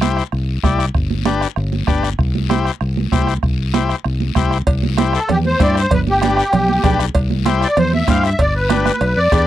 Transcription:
Already playing: C2
0.01 E4 G4 C5, bombo rim, high conga, short guiro
0.17 bombo rim, short guiro
0.32 C2, bombo rim, high conga, long guiro
0.63 C2 E4 G4 D5, bombo low, bombo rim, high conga, short guiro
0.79 bombo rim, short guiro
0.94 G1, bombo low, bombo rim, high conga, long guiro
1.10 high conga
1.25 D4 G4 B4, bombo rim, high conga, short guiro
1.41 bombo rim, short guiro
1.56 G1, bombo rim, high conga, long guiro
1.73 high conga
1.87 G1 D4 G4 B4, bombo low, bombo rim, high conga, short guiro
2.03 bombo rim, short guiro
2.19 C2, bombo low, bombo rim, high conga, long guiro
2.35 high conga
2.49 E4 G4 C5, bombo rim, high conga, short guiro
2.65 bombo rim, short guiro
2.81 C2, bombo rim, high conga, long guiro
2.97 high conga
3.12 C2 E4 G4 C5, bombo low, bombo rim, high conga, short guiro
3.27 bombo rim, short guiro
3.43 C2, bombo low, bombo rim, high conga, long guiro
3.74 E4 G4 C5, bombo rim, high conga, short guiro
3.89 bombo rim, short guiro
4.04 C2, bombo rim, high conga, long guiro
4.20 high conga
4.35 C2 E4 G4 C5, bombo low, bombo rim, high conga, short guiro
4.51 bombo rim, short guiro
4.67 C2, bombo low, bombo rim, cowbell, high conga, long guiro
4.83 high conga
4.97 E4 G4 C5, bombo rim, cowbell, high conga, short guiro
5.13 A4, bombo rim, short guiro
5.29 E2 G4, bombo rim, cowbell, high conga, low conga, long guiro
5.45 C5, high conga
5.60 G2 E4 G4 C5 D5, bombo low, bombo rim, cowbell, high conga, short guiro
5.75 C5, bombo rim, short guiro
5.91 G1 B4, bombo low, bombo rim, cowbell, high conga, low conga, long guiro
6.07 G4, high conga
6.22 D4 G4 B4, bombo rim, cowbell, high conga, short guiro
6.37 bombo rim, short guiro
6.53 B1, bombo rim, cowbell, high conga, low conga, long guiro
6.69 high conga
6.83 B1 D4 G4 B4, bombo low, bombo rim, cowbell, high conga, low conga, low timbale, short guiro
6.99 bombo rim, short guiro
7.15 C2, bombo low, bombo rim, cowbell, high conga, long guiro
7.30 high conga
7.45 E4 G4 C5, bombo rim, cowbell, high conga, short guiro
7.61 D5, bombo rim, short guiro
7.77 E2 C5, bombo rim, cowbell, high conga, low conga, long guiro
7.93 E5, high conga
8.07 G2 E4 G4 C5 F5, bombo low, bombo rim, cowbell, high conga, short guiro
8.23 E5, bombo rim, short guiro
8.39 G1 D5, bombo low, bombo rim, cowbell, high conga, long guiro
8.56 B4
8.70 D4 G4 B4, bombo rim, cowbell, high conga, short guiro
8.86 bombo rim, high conga, short guiro
9.01 B1, bombo rim, cowbell, long guiro
9.16 F2 D5
9.32 E2 D4 G4 B4, bombo low, bombo rim, cowbell, low timbale, short guiro

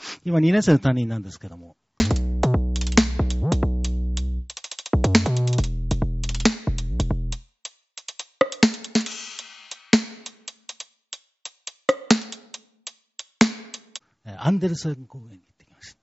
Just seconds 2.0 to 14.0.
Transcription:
2.00 A2
2.05 closed hi-hat
2.11 B1, closed hi-hat
2.16 closed hi-hat
2.43 B2, closed hi-hat
2.54 B1
2.76 closed hi-hat
2.81 closed hi-hat
2.87 closed hi-hat
2.92 closed hi-hat
2.97 finger snap, snare, closed hi-hat
3.19 B1
3.30 closed hi-hat
3.41 F#3
3.52 B1, closed hi-hat
3.63 B1
3.85 closed hi-hat
4.17 C2, closed hi-hat
4.28 B1
4.50 closed hi-hat
4.57 closed hi-hat
4.64 closed hi-hat
4.71 closed hi-hat
4.79 closed hi-hat
4.86 closed hi-hat
4.93 B1
5.04 F#2, closed hi-hat
5.15 finger snap, snare
5.26 B2, closed hi-hat
5.37 closed hi-hat
5.47 closed hi-hat
5.53 closed hi-hat
5.58 E1, closed hi-hat
5.64 closed hi-hat
5.91 E1, closed hi-hat
6.02 E1
6.24 closed hi-hat
6.29 closed hi-hat
6.35 closed hi-hat
6.40 closed hi-hat
6.45 finger snap, snare, closed hi-hat
6.67 E1
6.78 closed hi-hat
6.89 B1
7.00 E1, closed hi-hat
7.11 E1
7.32 closed hi-hat
7.65 closed hi-hat
7.98 closed hi-hat
8.08 closed hi-hat
8.19 closed hi-hat
8.41 cross-stick
8.52 closed hi-hat
8.63 finger snap, snare
8.74 closed hi-hat
8.84 closed hi-hat
8.95 snare, closed hi-hat
9.01 closed hi-hat
9.06 closed hi-hat, crash
9.12 closed hi-hat
9.39 closed hi-hat
9.71 closed hi-hat
9.93 finger snap, snare, closed hi-hat
10.26 closed hi-hat
10.48 closed hi-hat
10.69 closed hi-hat
10.80 closed hi-hat
11.13 closed hi-hat
11.45 closed hi-hat
11.67 closed hi-hat
11.89 cross-stick, closed hi-hat
12.11 finger snap, snare
12.21 closed hi-hat
12.32 closed hi-hat
12.54 closed hi-hat
12.87 closed hi-hat
13.19 closed hi-hat
13.41 finger snap, snare, closed hi-hat
13.74 closed hi-hat
13.96 closed hi-hat

